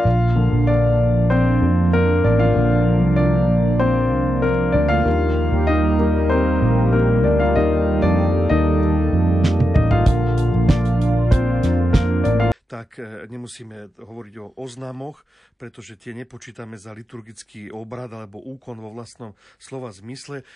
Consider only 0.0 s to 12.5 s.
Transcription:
<<
  \new Staff \with { instrumentName = "Analog synth pad" } { \time 4/4 \key bes \major \tempo 4 = 96 << { d'1~ | d'1 | bes'1 | a'1 |
f'1 | } \\ { <f bes>1~ | <f bes>1 | <g bes g'>1~ | <g bes g'>1 |
<bes d'>1 | } >> }
  \new Staff \with { instrumentName = "Grand piano" } { \time 4/4 \key bes \major <f' f''>4 <d' d''>4 <c' c''>4 <bes bes'>8 <d' d''>16 <f' f''>16~ | <f' f''>4 <d' d''>4 <c' c''>4 <bes bes'>8 <d' d''>16 <f' f''>16~ | <f' f''>4 <ees' ees''>4 <c' c''>4 <bes bes'>8 <d' d''>16 <f' f''>16 | <ees' ees''>8. <d' d''>8. <ees' ees''>2 <ees' ees''>16 <f' f''>16~ |
<f' f''>4 <d' d''>4 <c' c''>4 <bes bes'>8 <d' d''>16 <f' f''>16 | }
  \new Staff \with { instrumentName = "Grand piano" } { \clef bass \time 4/4 \key bes \major r8 <d f bes>4. r2 | <d f bes>1 | <ees g bes>4. <ees g bes>8 r2 | <ees g bes>8 r4 <ees g bes>8 r2 |
<d f bes>8 r2. r8 | }
  \new Staff \with { instrumentName = "Fretless electric bass" } { \clef bass \time 4/4 \key bes \major bes,,8. bes,,4.~ bes,,16 f,4 a,,8 | bes,,8. c,8. bes,,4 c,4 d,8 | ees,8. ees,4.~ ees,16 bes,,4 d,8 | ees,8. f,8. ees,4 f,4 a,,8 |
bes,,8. bes,,4.~ bes,,16 f,4 a,,8 | }
  \new DrumStaff \with { instrumentName = "Drums" } \drummode { \time 4/4 r4 r4 r4 r4 | r4 r4 r4 r4 | r4 r4 r4 r4 | r4 r4 r4 sn16 tommh16 toml16 tomfh16 |
<hh bd>8 hh8 <hh bd sn>16 hh16 hh8 <hh bd>8 <hh sn>8 <hh bd sn>8 hh8 | }
>>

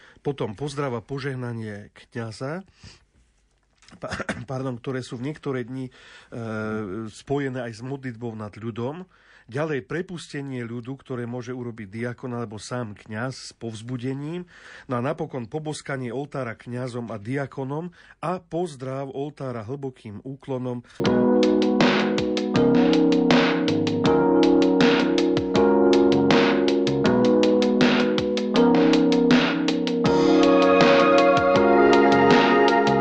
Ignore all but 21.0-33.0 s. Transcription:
<<
  \new Staff \with { instrumentName = "String machine" } { \time 4/4 \key fis \major \tempo 4 = 80 << { r1 | r1 | r1 | <cis'' dis'''>2 <gis' ais''>2 | } \\ { r1 | r1 | r1 | eis''1 | } >> }
  \new Staff \with { instrumentName = "Tine electric piano" } { \time 4/4 \key fis \major <gis b dis' fis' b'>2 <eis b cis' dis' ais'>2 | <fis cis' dis' eis' ais'>2 <gis cis' eis' fis' ais'>2 | <gis b dis' fis' b'>2 <eis b cis' dis' ais'>2 | <fis cis' dis' eis' ais'>2 <gis cis' eis' fis' ais'>2 | }
  \new Staff \with { instrumentName = "Fingered electric bass" } { \clef bass \time 4/4 \key fis \major b,,16 r4. r16 cis,16 r4 r16 gis,,8 | dis,16 r2 r8 fis,,16 r8. cis,16 | b,,16 r2. r8. | dis,16 r2 r8 fis,,16 r8. cis,16 | }
  \new DrumStaff \with { instrumentName = "Drums" } \drummode { \time 4/4 <hh bd>8 hh16 hh16 <hh sn>16 hh16 <hh bd>16 hh16 <hh bd>16 sn16 hh16 hh16 <hh sn>8 hh16 hh16 | <hh bd>8 hh16 hh16 <hh sn>16 hh16 hh16 <hh bd>16 <hh bd>8 hh16 hh16 <hh sn>8 hh16 hh16 | <hh bd>16 hh16 hh16 hh16 <hh sn>16 hh16 <hh bd>16 hh16 hh16 sn16 hh16 hh16 <hh sn>8 hh16 hh16 | <cymc hh bd>8 hh16 hh16 <hh sn>16 hh16 hh16 <hh bd>16 <hh bd>8 hh16 hh16 <hh sn>8 hh16 hh16 | }
>>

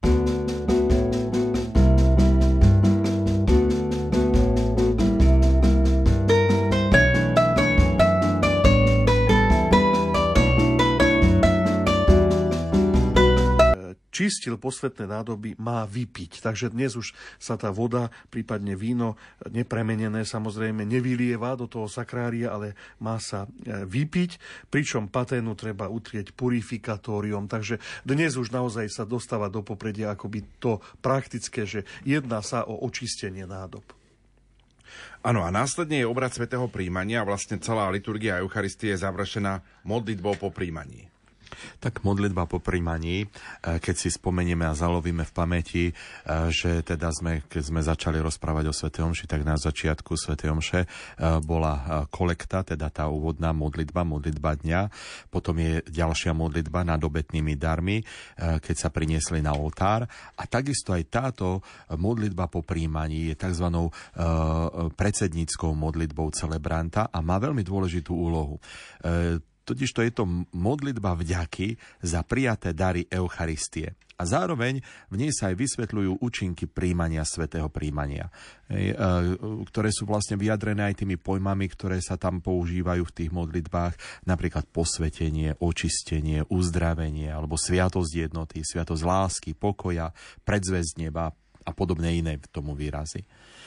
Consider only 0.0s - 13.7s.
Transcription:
<<
  \new Staff \with { instrumentName = "Resonator guitar played with a steel bar" } { \time 4/4 \key d \major \tempo 4 = 140 r1 | r1 | r1 | r2 r8 bes'4 c''8 |
cis''4 e''8 cis''4 e''4 d''8 | cis''4 b'8 a'4 b'4 d''8 | cis''4 b'8 cis''4 e''4 d''8~ | d''2~ d''8 b'4 e''8 | }
  \new Staff \with { instrumentName = "Nylon-string guitar" } { \time 4/4 \key d \major << { <a b fis'>4. <a b fis'>4. <a b fis'>8 r8 | <g bes e'>4 <g bes e'>4. <g bes e'>4. | <a b fis'>4. <a b fis'>4. <a b fis'>8 <g bes e'>8~ | <g bes e'>4 <g bes e'>2 <g bes e'>4 |
<e a d'>8 <e a d'>4 <e a d'>4. <e a d'>4 | <g b d'>4. <g b d'>4 <g b d'>4. | <a d' e'>8 <a d' e'>4 <a d' e'>4. <a d' e'>4 | <g d' fis'>4 r8 <g d' fis'>4 <g d' fis'>4. | } \\ { d2 a,2 | c2 g,2 | d2 a,2 | c2 g,2 |
b,2 fis,2 | a,2 e2 | b,2 fis2 | e2 b,2 | } >> }
  \new Staff \with { instrumentName = "Upright bass" } { \clef bass \time 4/4 \key d \major d,2 a,,2 | c,2 g,2 | d,2 a,,2 | c,2 g,2 |
b,,2 fis,8 fis,4. | a,,2 e,8 e,4. | b,,2 fis,8 fis,4. | e,2 b,,8 b,,4. | }
  \new DrumStaff \with { instrumentName = "Drums" } \drummode { \time 4/4 <bd ss sn>8 sn8 sn8 <bd ss sn>8 <bd sn>8 sn8 sn8 <bd ss sn>8 | <bd sn>8 sn8 <ss sn>8 <bd sn>8 <bd sn>8 sn8 <ss sn>8 <bd sn>8 | <bd ss sn>8 sn8 sn8 <bd ss sn>8 <bd sn>8 sn8 sn8 <bd ss sn>8 | <bd sn>8 sn8 <ss sn>8 <bd sn>8 <bd sn>8 sn8 <ss sn>8 <bd sn>8 |
<bd ss sn>8 sn8 sn8 <bd ss sn>8 <bd sn>8 sn8 sn8 <bd ss sn>8 | <bd sn>8 sn8 <ss sn>8 <bd sn>8 <bd sn>8 sn8 <ss sn>8 <bd sn>8 | <bd ss sn>8 sn8 sn8 <bd ss sn>8 <bd sn>8 sn8 sn8 <bd ss sn>8 | <bd sn>8 sn8 <ss sn>8 <bd sn>8 <bd sn>8 sn8 <ss sn>8 <bd sn>8 | }
>>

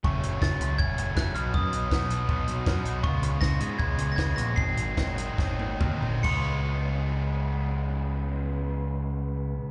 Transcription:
<<
  \new Staff \with { instrumentName = "Glockenspiel" } { \time 4/4 \key des \mixolydian \tempo 4 = 152 des'''4 a'''4 aes'''4 ges'''8 f'''8 | ees'''4. r2 r8 | des'''4 bes'''4 aes'''8.~ aes'''32 bes'''32 aes'''8 bes'''8 | c''''4. r2 r8 |
des''''1~ | des''''1 | }
  \new Staff \with { instrumentName = "Overdriven electric guitar" } { \time 4/4 \key des \mixolydian <ges, des ges a des'>4 <ges, des ges a des'>8 <ges a des'>8 <des ges a des'>4 <des ges a des'>8 <ces ges ces' ees'>8 | <ces ges ces' ees'>4 <ces ges ces' ees'>8 <ges ces' ees'>8 <ces ges ces' ees'>4 <ces ges ces' ees'>8 <ges ces' ees'>8 | <des aes ces' f'>4 <des aes ces' f'>8 <aes ces' f'>8 <des aes ces' f'>4 <des aes ces' f'>8 <aes ces' f'>8 | <aes, ees ges c' ees'>4 <aes, ees ges c' ees'>8 <ges c' ees'>8 <ees ges c' ees'>4 <ees ges c' ees'>8 <ges c' ees'>8 |
<des aes ces' f' aes'>1~ | <des aes ces' f' aes'>1 | }
  \new Staff \with { instrumentName = "Picked electric bass" } { \clef bass \time 4/4 \key des \mixolydian ges,,8 ges,,8 ges,,8 des,8 ges,,8 ges,,8 ges,,8 ces,8 | ges,8 ces,8 ces,4 ces,8 ces,8 ges,8 ces,8 | des,8 des,8 des,8 aes,8 des,8 des,8 des,8 bes,,8 | aes,,8 aes,,8 aes,,4 aes,,8 aes,,8 ees,8 aes,,8 |
des,1~ | des,1 | }
  \new DrumStaff \with { instrumentName = "Drums" } \drummode { \time 4/4 bd8 hh8 <bd sn>8 hh8 bd8 hh8 <bd sn>8 hh8 | bd8 hh8 <bd sn>8 hh8 bd8 hh8 <bd sn>8 hh8 | bd8 hh8 <bd sn>8 hh8 bd8 hh8 <bd sn>8 hh8 | bd8 hh8 <bd sn>8 hh8 <bd sn>8 tommh8 <bd toml>8 tomfh8 |
<cymc bd>4 r4 r4 r4 | r4 r4 r4 r4 | }
>>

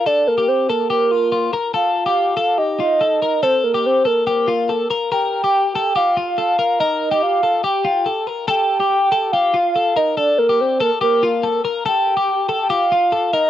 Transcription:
<<
  \new Staff \with { instrumentName = "Soft synth lead" } { \time 4/4 \key f \mixolydian \tempo 4 = 142 d''8 bes'8 c''8 bes'8 bes'4. r8 | f''2 ees''2 | c''8 bes'8 c''8 bes'8 bes'4. r8 | g''2 f''2 |
ees''4 f''4 g''4. r8 | g''2 f''4. ees''8 | d''8 bes'8 c''8 bes'8 bes'4. r8 | g''4~ \tuplet 3/2 { g''4~ g''16 g''16 } f''4. ees''8 | }
  \new Staff \with { instrumentName = "Clean electric guitar" } { \time 4/4 \key f \mixolydian a'8. g'8. a'8 g'8 f'8 f'8 bes'8 | a'8. g'8. a'8 g'8 f'8 a'8 bes'8 | a'8. g'8. a'8 g'8 f'8 a'8 bes'8 | bes'8. g'8. a'8 g'8 f'8 a'8 bes'8 |
bes'8. g'8. a'8 g'8 f'8 a'8 bes'8 | a'8. g'8. a'8 g'8 f'8 a'8 bes'8 | a'8. g'8. a'8 g'8 f'8 a'8 bes'8 | a'8. g'8. a'8 g'8 f'8 a'8 bes'8 | }
>>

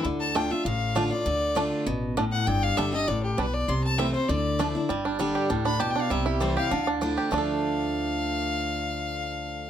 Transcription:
<<
  \new Staff \with { instrumentName = "Fiddle" } { \time 4/4 \key d \dorian \tempo 4 = 198 r8 a''8 g''8 e''8 f''4. d''8~ | d''2 r4. fis''8 | g''8 f''8 e''8 ees''8 d''8 g'8 b'8 d''8 | c'''8 a''8 e''8 c''8 d''4.~ d''16 r16 |
r2 r8 b''8 \tuplet 3/2 { a''8 g''8 f''8 } | e''8 g'8 c''8 f''4 r4. | f''1~ | f''1 | }
  \new Staff \with { instrumentName = "Five-string banjo" } { \time 4/4 \key d \dorian r4 <a d'>8 r4. <a d'>8 r8 | r4 <a d'>8 r4. <a d'>8 r8 | r4 <g d'>8 r4. <g d'>8 r8 | r4 <g c' e'>8 r4. <a d'>8 r8 |
g8 d'8 g8 g'8 d'8 d'8 g'8 d'8 | g8 e'8 g8 g'8 d8 d'8 d'8 g'8 | <a d' a'>1~ | <a d' a'>1 | }
  \new Staff \with { instrumentName = "Steel-string acoustic guitar" } { \time 4/4 \key d \dorian << { r4 <d a d' f'>8 <d' f'>8 r4 <d a d' f'>8 <d' f'>8 | r4 <d a d' f'>4 r2 | r4 <d g d' g'>8 <d' g'>8 r2 | r4 <e a c' e'>8 <c' e'>8 r4 <f a d' e'>8 <d' e'>8 |
r4 <d g d' g'>4 r2 | r4 <e a c' e'>8 <c' e'>8 r4 <f a d' e'>4 | <d f a d'>1~ | <d f a d'>1 | } \\ { d2 a,2 | d2 b,4 a,4 | g,2 a,4 b,4 | c2 d2 |
g,2 a,4 b,4 | c2 d2 | r1 | r1 | } >> }
  \new Staff \with { instrumentName = "Upright bass" } { \clef bass \time 4/4 \key d \dorian d,2 a,,2 | d,2 a,,2 | g,,4 g,,4 a,,4 b,,4 | c,2 d,2 |
g,,2 d,2 | c,2 d,2 | d,1~ | d,1 | }
>>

